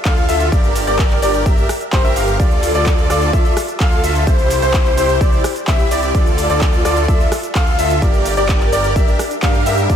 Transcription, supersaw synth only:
0.05 F4 A4 F5
0.29 F4 A4 E5
0.52 G4 A#4 D5
0.87 G4 A#4 D5
1.22 G4 A#4 D5
1.46 G4 A#4 E5
1.93 G4 A#4 C5
2.04 G4 A#4 E5
2.16 G4 A#4 F5
2.40 F4 A4 D5
2.75 F4 A4 D5
3.10 F4 A4 D5
3.33 F4 A4 E5
3.80 F4 A4 F5
4.04 F4 A4 E5
4.27 E4 G4 C5
4.62 E4 G4 C5
4.97 E4 G4 C5
5.21 E4 G4
5.68 E4 G4 E5
5.91 E4 G4 D5
6.14 F4 A4 D5
6.50 F4 A4 D5
6.85 F4 A4 D5
7.08 F4 A4 E5
7.55 F4 A4 F5
7.79 F4 A4 E5
8.02 G4 A#4 D5
8.37 G4 A#4 D5
8.72 G4 A#4 D5
8.96 G4 A#4
9.43 G4 A#4 F5
9.66 G4 A#4 E5
9.90 F4 A4 D5

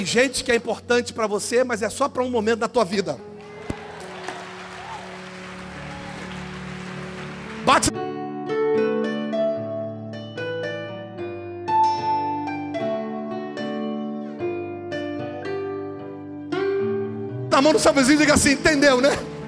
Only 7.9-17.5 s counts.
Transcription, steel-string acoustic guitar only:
7.94 D3 F#4
8.46 F#4
8.74 A3 C4
9.56 A2
10.36 E3
10.88 F#3
11.18 G2 F4
11.68 B3
11.83 D4
11.98 D3 B3
12.79 D3 A3 C4 F#4
13.31 F#4
13.58 A3 C4
14.39 G2 F4
14.91 D4
15.18 D3 B3
15.99 G2
16.79 A2
17.29 B2

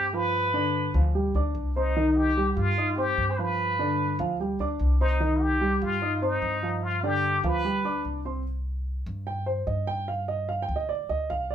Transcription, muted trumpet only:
Already playing: G4
0.14 B4
1.75 D#4
2.16 G4
2.56 F4
2.96 G4
3.31 C5
3.37 B4
5.00 D#4
5.41 G4
5.82 F4
6.22 D#4
6.83 F4
7.04 G4
7.46 B4

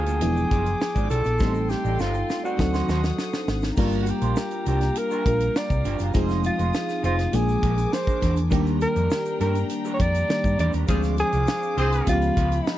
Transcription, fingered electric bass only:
Already playing: D2
0.21 E1
0.51 F#1
0.96 G#1
1.10 B1
1.25 A#1
1.40 A1
1.85 A1
1.99 G1
2.59 D2
2.88 D#2
3.48 G#1
3.77 G1
4.22 A#1
4.67 C2
5.26 A#1
5.70 C2
5.85 G1
6.00 F#1
6.15 F1
6.59 F1
7.04 F1
7.33 A#1
7.63 A#1
8.22 E2
8.52 D#2
8.96 F2
9.41 G2
10.00 F2
10.44 G2
10.59 E2
10.74 D#2
10.89 D2
11.33 C2
11.77 C2
12.07 C#2
12.37 C#2

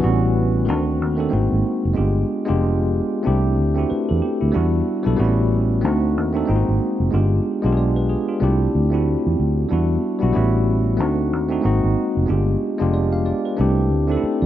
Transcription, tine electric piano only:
0.00 E3 G3 B3 C4 F#4
0.09 C#4
0.65 D#3 A3 C4 D4 F#4
1.16 D#3 A3 C4 D4
1.20 A4
1.29 G#3 A#3 C4 D#4
1.33 F#4
1.94 G#3 B3 D4 F4 G4
2.45 G#3 B3 D4 F4 G4
3.23 A3 C4 D4 E4
3.27 G4
3.74 A3 C4 D4 E4
3.79 F#4
3.90 B4
4.09 A4
4.22 G4
4.41 E4
4.52 G3 B3 D4 E4 F#4
5.03 G3 B3 D4 E4
5.07 A4
5.16 G3 B3 C4 E4 F#4
5.25 C#4
5.81 A3 C4 D4 D#4
5.86 F#4
6.33 A3 C4 D4 D#4 A4
6.45 G#3 A#3 C4 D#4
6.50 F4
6.56 F#4
7.11 G#3 B3 D4 F4
7.15 G4
7.62 G#3 B3 D4 F4
7.66 G4
7.73 G#4
7.77 D5
7.96 B4
8.09 G#4
8.28 F4
8.40 A3 C4 D4 E4 G4
8.90 A3 C4 D4 E4
8.95 F#4
9.69 G3 B3 D4 E4
9.73 F#4
10.19 G3 B3 D4 E4
10.23 F#4
10.32 G3 B3 C#4 E4 F#4
10.97 A3 C4 D4 D#4
11.01 F#4
11.48 A3 C4 D4 D#4 F#4
11.61 G#3 A#3 C4 D#4
11.65 F#4
12.26 G#3 B3 D4 F4 G4
12.78 G#3 B3 D4 F4 G4
12.94 D5
13.12 F5
13.26 D5
13.45 B4
13.56 A3 C4 D4 E4
13.61 G4
14.08 A3 C4 D4 D#4
14.12 A4
14.17 E4
14.42 D5

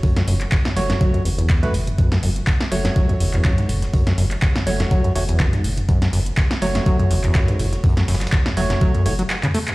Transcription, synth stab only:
Already playing: A3 F#4 C#5
0.76 A3 F#4 C#5
1.63 A3 F#4 B4
2.72 A3 F#4 C#5
4.67 A3 F#4 C#5
5.16 A3 F#4 C#5
6.62 A3 F#4 C#5
8.57 A3 F#4 C#5
9.06 A3 F#4 C#5

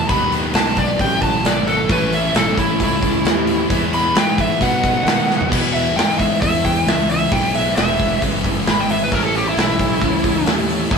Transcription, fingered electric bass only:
0.09 D#2
0.55 B1
1.00 A1
1.44 G#1
1.89 A1
2.35 B1
2.57 muted fingered electric bass stroke
2.80 C#2
3.25 D#2
3.70 E2
4.16 G#2
4.61 B2
5.06 D#3
5.52 B2
5.96 G#2
6.42 E2
6.86 C#2
7.32 B1
7.78 E1
8.22 F#1
8.68 G#1
9.12 A1
9.57 B1
10.02 C#2
10.46 D#2
10.91 E2

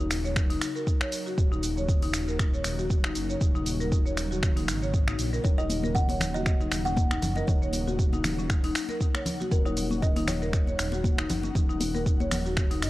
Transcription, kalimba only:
5.44 C#5
5.58 D#5
5.95 F#5
6.34 D#5
6.85 F#5
7.36 D#5
7.47 C#5
9.52 A#4
9.66 C#5
10.02 D#5
10.28 C#5

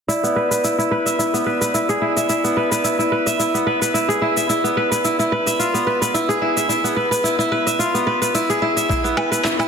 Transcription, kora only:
0.08 E4
0.23 B3
0.36 B4
0.51 B4
0.64 E4
0.78 E4
0.91 B4
1.06 E5
1.19 E4
1.34 B3
1.46 B4
1.61 B4
1.74 E4
1.89 G#4
2.02 E4
2.17 E5
2.29 E4
2.44 B3
2.57 B4
2.71 B4
2.84 E4
2.99 E4
3.12 B4
3.26 E5
3.39 E4
3.54 B3
3.67 B4
3.82 B4
3.94 E4
4.09 G#4
4.22 E4
4.37 E5
4.49 E4
4.64 B3
4.77 B4
4.92 B4
5.04 E4
5.19 E4
5.32 B4
5.47 E5
5.59 F4
5.74 B3
5.87 B4
6.02 B4
6.14 E4
6.29 G#4
6.42 E4
6.57 E5
6.69 E4
6.84 B3
6.96 B4
7.11 B4
7.24 E4
7.39 E4
7.52 B4
7.67 E5
7.79 F4
7.94 B3
8.07 B4
8.22 B4
8.35 E4
8.50 G#4
8.62 E4
8.77 E5
8.89 E4
9.04 B3
9.17 B4
9.32 B4
9.44 E4
9.59 E4

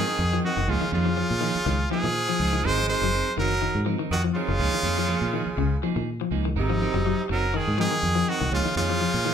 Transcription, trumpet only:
Already playing: G#4
0.45 F#4
0.70 F4
0.94 F4
1.92 G#4
2.66 C5
2.90 C5
3.40 A#4
4.12 F#4
4.35 F4
6.58 D#4
7.32 A#4
7.57 G#4
7.81 G#4
8.29 F#4
8.54 F4
8.77 F4

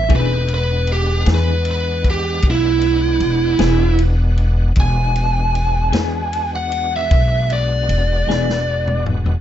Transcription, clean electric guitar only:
0.09 E3 B3 D4 G#4
1.26 E3 B3 D4 G#4
3.59 E3 B3 D4 G#4
5.92 E3 B3 D4 G#4
8.29 E3 B3 D4 G#4

